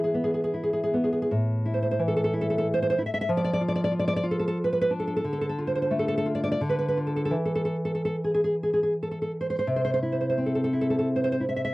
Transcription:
Already playing: E3 B3 E4
0.04 G#4
0.14 B3
0.24 G#4
0.34 G#4
0.44 G#4
0.54 E4
0.63 G#4
0.73 G#4
0.84 G#4
0.94 B3
1.04 G#4
1.13 G#4
1.22 G#4
1.31 A2
1.65 E4
1.74 C5
1.83 C5
1.91 C5
1.99 E3
2.08 A4
2.17 A4
2.24 A4
2.33 E4
2.41 A4
2.50 A4
2.58 A4
2.74 C5
2.82 C5
2.90 C5
2.98 E4
3.06 E5
3.14 E5
3.21 E5
3.29 F3
3.37 D5
3.44 D5
3.53 D5
3.61 F4
3.68 D5
3.76 D5
3.84 D5
3.91 F4
3.99 D5
4.08 D5
4.16 D5
4.23 F4
4.31 A4
4.39 A4
4.48 A4
4.64 B4
4.73 B4
4.81 B4
4.90 D4
5.00 A4
5.07 A4
5.17 A4
5.24 D3
5.33 A4
5.41 A4
5.49 A4
5.58 F4
5.67 C5
5.75 C5
5.82 C5
5.91 A3
5.99 A4
6.08 A4
6.18 A4
6.26 F4
6.35 D5
6.44 D5
6.52 D5
6.61 D3
6.69 B4
6.79 B4
6.88 B4
6.97 F4
7.07 A4
7.16 A4
7.25 A4
7.31 E3
7.45 A4
7.55 A4
7.65 A4
7.85 A4
7.95 A4
8.05 A4
8.24 G#4
8.34 G#4
8.44 G#4
8.63 G#4
8.73 G#4
8.83 G#4
9.03 A4
9.11 A4
9.22 A4
9.41 C5
9.50 C5
9.59 C5
9.67 C3
9.76 C5
9.85 C5
9.94 C5
10.03 E4
10.12 C5
10.21 C5
10.30 C5
10.38 C4
10.46 A4
10.55 A4
10.64 A4
10.73 E4
10.81 A4
10.90 A4
10.99 A4
11.16 C5
11.24 C5
11.32 C5
11.40 E4
11.49 E5
11.56 E5
11.65 E5

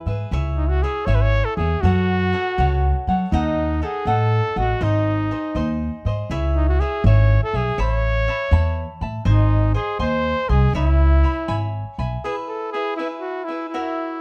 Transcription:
0.06 G#2 G#4 B4 E5
0.31 C#2 E4 G#4 C#5 E5
0.57 D#4
0.69 F#4
0.83 E4 G#4 C#5 E5
1.06 G#1 E4 G#4 C#5 E5
1.15 B4
1.21 C#5
1.45 A4
1.57 E2 G#4 C#5 E5
1.61 G#4
1.81 F#2 F#4 A4 C#5
1.85 F#5
2.33 F#4 A4 C#5 F#5
2.58 C#2 F#4 A4 C#5 F#5
3.07 F#3 A4 C#5 F#5
3.32 D#2 D#4 A4 D#5 F#5
3.82 D#4 G#4 A4 D#5 F#5
4.05 A2 D#4 A4 D#5 F#5
4.56 A1 F#4 A4 D#5 F#5
4.81 G#1 D#4 G#4 C5 D#5
5.31 D#4 G#4 C5 D#5
5.55 D#2 D#4 G#4 C5 D#5
6.05 G#2 G#4 C5 D#5
6.30 C#2 E4 G#4 C#5 E5
6.56 D#4
6.69 F#4
6.80 E4 G#4 C#5 E5
7.04 G#1 E4 G#4 C#5 E5
7.44 A4
7.53 B1 G#4 C#5 E5
7.78 A1 C#5 E5 A5 B5
8.28 C#5 E5 A5 B5
8.51 E2 C#5 E5 A5 B5
9.01 A2 E5 A5 B5
9.25 G#1 D#4 C5 D#5 G#5 C6
9.74 G#4 C5 D#5 G#5 C6
9.99 D#2 C5 D#5 G#5 C6
10.49 C2 G#4 D#5 G#5 C6
10.73 C#2 E4 C#5 E5 G#5 B5
11.23 C#5 E5 G#5 B5
11.48 G#1 C#5 E5 G#5 B5
11.98 B1 E5 G#5 B5
12.24 E4 G#4 B4 E5
12.49 A4
12.72 E4 G#4 B4 E5
12.97 E4 G#4 B4 E5
13.20 F#4
13.45 E4 E5
13.50 G#4 B4
13.69 E4
13.74 F#4 A#4 C#5 E5

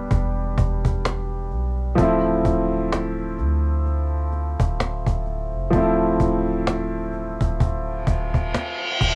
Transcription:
Already playing: G3 B3 D4 G4
0.11 E1, cajon bass
0.58 E1, cajon bass
0.85 cajon bass
1.05 cajon slap
1.51 B1, cajon slap
1.95 D1 F3 A3, cajon bass
2.00 C4 E4
2.45 D1, cajon bass
2.93 cajon slap
3.38 D2, cajon slap
3.86 cajon slap
4.32 cajon slap
4.60 D1, cajon bass
4.80 cajon slap
5.06 D1, cajon bass
5.26 cajon slap
5.54 F1
5.70 D1 F3 A3, cajon bass
5.75 C4 E4
6.20 D1, cajon bass
6.47 cajon slap
6.67 cajon slap
7.13 cajon slap
7.41 D1, cajon bass
7.60 cajon bass, reverse cymbal
8.07 D1, cajon bass
8.34 cajon bass, cajon slap
8.55 cajon slap
9.01 D1, cajon bass

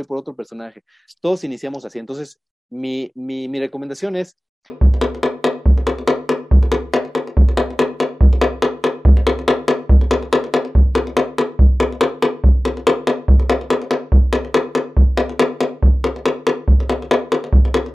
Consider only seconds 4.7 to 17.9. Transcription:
4.81 davul low
4.94 davul high
5.01 davul high
5.15 davul high
5.23 davul high
5.44 davul high
5.66 davul low
5.78 davul high
5.87 davul high
5.99 davul high
6.08 davul high
6.29 davul high
6.51 davul low
6.63 davul high
6.72 davul high
6.94 davul high
7.05 davul high
7.15 davul high
7.27 davul high
7.37 davul low
7.49 davul high
7.57 davul high
7.70 davul high
7.79 davul high
8.00 davul high
8.21 davul low
8.33 davul high
8.41 davul high
8.62 davul high
8.84 davul high
9.05 davul low
9.17 davul high
9.27 davul high
9.39 davul high
9.48 davul high
9.68 davul high
9.89 davul low
10.01 davul high
10.11 davul high
10.23 davul high
10.33 davul high
10.44 davul high
10.54 davul high
10.65 davul high
10.75 davul low
10.95 davul high
11.07 davul high
11.17 davul high
11.38 davul high
11.59 davul low
11.80 davul high
11.92 davul high
12.01 davul high
12.22 davul high
12.44 davul low
12.65 davul high
12.77 davul high
12.87 davul high
13.07 davul high
13.28 davul low
13.40 davul high
13.50 davul high
13.61 davul high
13.70 davul high
13.82 davul high
13.91 davul high
14.12 davul low
14.33 davul high
14.45 davul high
14.54 davul high
14.75 davul high
14.97 davul low
15.17 davul high
15.29 davul high
15.39 davul high
15.61 davul high
15.82 davul low
16.04 davul high
16.16 davul high
16.26 davul high
16.47 davul high
16.68 davul low
16.80 davul high
16.90 davul high
17.02 davul high
17.11 davul high
17.32 davul high
17.44 davul high
17.53 davul low
17.65 davul high
17.74 davul high
17.86 davul high

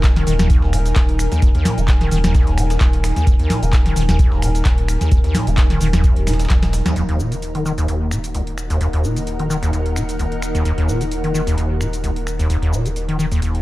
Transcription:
Already playing: D#1 D#4 A#4 F#5 G#5
0.04 kick, snare, clap, closed hi-hat, shaker
0.16 D#3, snare, closed hi-hat
0.27 D#1 D#3, closed hi-hat, open hi-hat, shaker
0.39 D#2, snare, closed hi-hat, shaker
0.50 D#2, kick, closed hi-hat, shaker
0.62 D#1, snare
0.73 A#2, finger snap, closed hi-hat, open hi-hat, shaker
0.85 snare, closed hi-hat, shaker
0.96 D#1 C#2, kick, snare, clap, closed hi-hat, shaker
1.09 closed hi-hat
1.19 finger snap, closed hi-hat, open hi-hat, shaker
1.32 D#2, snare, closed hi-hat, shaker
1.42 D#1 D#2, kick, closed hi-hat, shaker
1.55 D#2, snare, closed hi-hat
1.65 A#2, snare, closed hi-hat, open hi-hat, shaker
1.78 D#1 D#3, closed hi-hat, shaker
1.88 kick, snare, clap, closed hi-hat, shaker
2.01 D#3, snare, closed hi-hat
2.11 D#1 D#3, closed hi-hat, open hi-hat, shaker
2.24 D#2, snare, closed hi-hat, shaker
2.35 D#2, kick, snare, closed hi-hat, shaker
2.47 D#1, snare, closed hi-hat
2.58 A#2, finger snap, closed hi-hat, open hi-hat, shaker
2.70 snare, closed hi-hat, shaker
2.81 D#1 C#2, kick, clap, closed hi-hat, shaker
2.93 closed hi-hat
3.04 finger snap, snare, closed hi-hat, open hi-hat, shaker
3.16 D#2, snare, closed hi-hat, shaker
3.27 D#1 D#2, kick, closed hi-hat, shaker
3.39 D#2, closed hi-hat
3.50 A#2, snare, closed hi-hat, open hi-hat, shaker
3.62 D#1 D#3, closed hi-hat, shaker
3.73 kick, snare, clap, closed hi-hat, shaker
3.86 D#3, snare, closed hi-hat
3.96 D#1 D#3, closed hi-hat, open hi-hat, shaker
4.09 D#2, snare, closed hi-hat, shaker
4.19 kick, closed hi-hat, shaker
4.32 D#1, snare
4.42 A#2, finger snap, closed hi-hat, open hi-hat, shaker
4.55 snare, closed hi-hat, shaker
4.65 D#1 C#2, kick, snare, clap, closed hi-hat, shaker
4.78 closed hi-hat
4.88 finger snap, closed hi-hat, open hi-hat, shaker
5.01 D#2, snare, closed hi-hat, shaker
5.12 D#1 D#2, kick, closed hi-hat, shaker
5.24 D#2, snare, closed hi-hat
5.35 A#2, snare, closed hi-hat, open hi-hat, shaker
5.47 D#1 D#3, closed hi-hat, shaker
5.57 kick, snare, clap, closed hi-hat, shaker
5.70 D#3, snare, closed hi-hat
5.81 D#1 D#3, closed hi-hat, open hi-hat, shaker
5.93 D#2, snare, closed hi-hat, shaker
6.04 D#2, kick, closed hi-hat, shaker
6.16 D#1, closed hi-hat
6.27 A#2, finger snap, snare, closed hi-hat, open hi-hat, shaker
6.33 snare, closed hi-hat
6.39 snare, closed hi-hat, shaker
6.45 snare, closed hi-hat
6.50 D#1 C#2, kick, snare, clap, closed hi-hat, shaker
6.63 snare, closed hi-hat
6.73 snare, closed hi-hat, open hi-hat, shaker
6.86 D#2, snare, closed hi-hat, shaker
6.96 D#1 D#2 D#4 A#4 F#5, closed hi-hat, shaker
7.09 D#2 F#5, closed hi-hat
7.19 A#2 A#4, shaker
7.32 D#3, closed hi-hat, shaker
7.42 closed hi-hat, shaker
7.55 D#3, closed hi-hat
7.66 D#3, shaker
7.78 D#2, closed hi-hat, shaker
7.88 D#2, closed hi-hat, shaker
8.11 A#2, finger snap, shaker
8.24 closed hi-hat, shaker
8.35 C#2, closed hi-hat, shaker
8.47 closed hi-hat
8.58 finger snap, shaker
8.70 D#2, closed hi-hat, shaker
8.81 D#2, closed hi-hat, shaker
8.93 D#2, closed hi-hat
9.04 A#2, shaker
9.16 D#3, closed hi-hat, shaker
9.27 closed hi-hat, shaker
9.39 D#3, closed hi-hat
9.50 D#3, shaker
9.63 D#2, closed hi-hat, shaker
9.73 D#2, closed hi-hat, shaker
9.86 closed hi-hat
9.96 A#2, finger snap, shaker
10.09 closed hi-hat, shaker
10.19 C#2, closed hi-hat, shaker
10.32 closed hi-hat
10.42 finger snap, shaker
10.55 D#2, closed hi-hat, shaker
10.65 D#2, closed hi-hat, shaker
10.78 D#2, closed hi-hat
10.88 A#2, shaker
11.01 D#3, closed hi-hat, shaker
11.11 closed hi-hat, shaker
11.24 D#3, closed hi-hat
11.34 D#3, shaker
11.47 D#2, closed hi-hat, shaker
11.57 D#2, closed hi-hat, shaker
11.81 A#2, finger snap, shaker
11.93 closed hi-hat, shaker
12.04 C#2, closed hi-hat, shaker
12.16 closed hi-hat
12.27 finger snap, shaker
12.39 D#2, closed hi-hat, shaker
12.50 D#2, closed hi-hat, shaker
12.62 D#2, closed hi-hat
12.73 A#2, shaker
12.85 D#3, closed hi-hat, shaker
12.96 closed hi-hat, shaker
13.08 D#3, closed hi-hat
13.19 D#3, shaker
13.32 D#2, closed hi-hat, shaker
13.42 D#2, closed hi-hat, shaker
13.55 closed hi-hat

